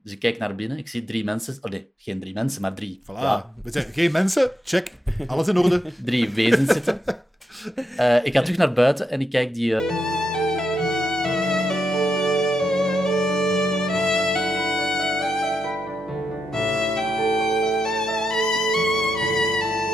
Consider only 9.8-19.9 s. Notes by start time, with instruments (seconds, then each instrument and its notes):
Already playing: harp E1 E2 E4 G4 A4, violin B4
9.89 harp E3, violin A5
10.11 harp E4
10.34 harp A4, violin G5
10.55 harp E4, violin E5
10.79 harp E3, violin F#5
11.00 harp E4
11.23 harp F#1, violin E5
11.46 harp D4
11.70 harp F#4, violin D5
11.93 harp A4
12.16 harp F#4
12.40 harp D4
12.59 harp F#2, violin C#5
12.85 harp D4
13.05 harp A4, violin D5
13.29 harp D4
13.49 harp F#2
13.71 harp D4
13.91 harp G1, violin E5
14.14 harp D4
14.35 harp E4, violin F#5
14.57 harp B4
14.78 harp D5
14.99 harp E5
15.20 harp D5, violin G5
15.42 harp E5
15.64 harp B4
15.86 harp D4
16.08 harp D2
16.31 harp D4
16.52 harp A1, violin E5
16.74 harp C#4
16.96 harp E4, violin G5
17.18 harp A4
17.40 harp C#5
17.62 harp E5
17.84 harp C#5, violin A5
18.08 harp E5
18.31 harp A4, violin B5
18.55 harp C#4
18.74 harp E2, violin C#6
18.98 harp C#4
19.17 harp G1, violin B5
19.43 harp C#4
19.61 harp E4, violin A5
19.87 harp A4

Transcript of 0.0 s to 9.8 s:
Dus ik kijk naar binnen, ik zie drie mensen... Oh nee, geen drie mensen, maar drie. Voilà. Ja, We zijn geen mensen. Check. Alles in orde. drie wezens zitten. Eh, ik ga terug naar buiten en ik kijk die...